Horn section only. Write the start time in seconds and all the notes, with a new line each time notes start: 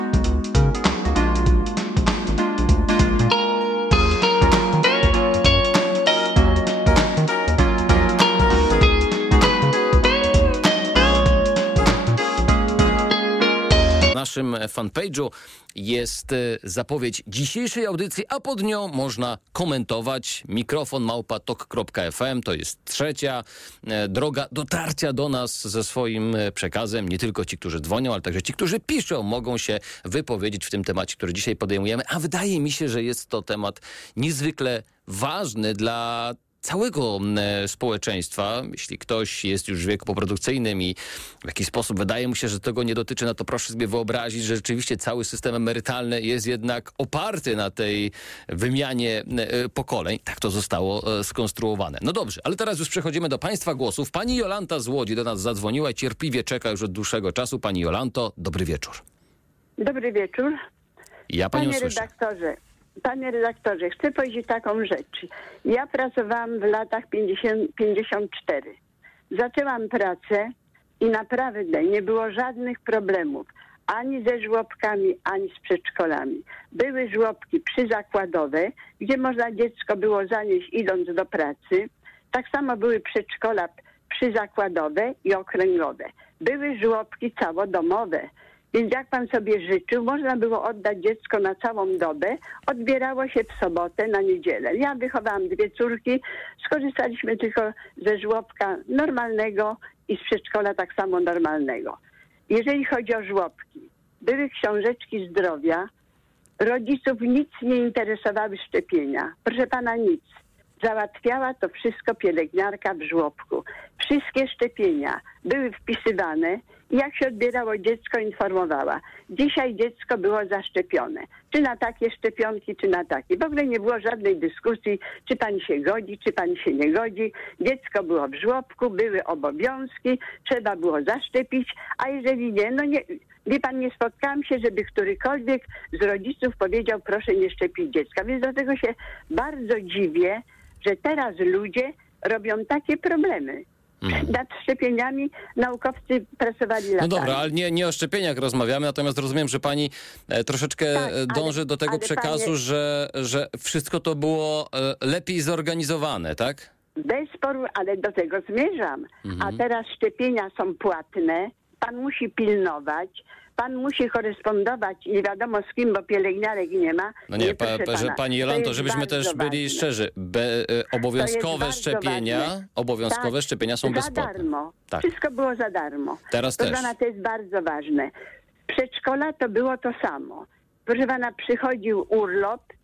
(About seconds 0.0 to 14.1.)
4.41 C#4 D#4 F#4 A#4
4.83 C#4 D#4 F#4 A#4
6.05 C#4 D#4 F#4 A#4
6.86 C#4 D#4 F#4 A#4
7.28 C#4 D#4 F#4 A#4
7.89 C#4 D#4 F#4 A#4
8.39 C#4 D#4 F#4 A#4
8.70 B3 C#4 F#4 G#4
9.31 B3 C#4 F#4 G#4
9.73 B3 C#4 F#4 G#4
10.95 A#3 C#4 F4 G#4
11.76 A#3 C#4 F4 G#4
12.17 A#3 C#4 F4 G#4
12.79 A#3 C#4 F4 G#4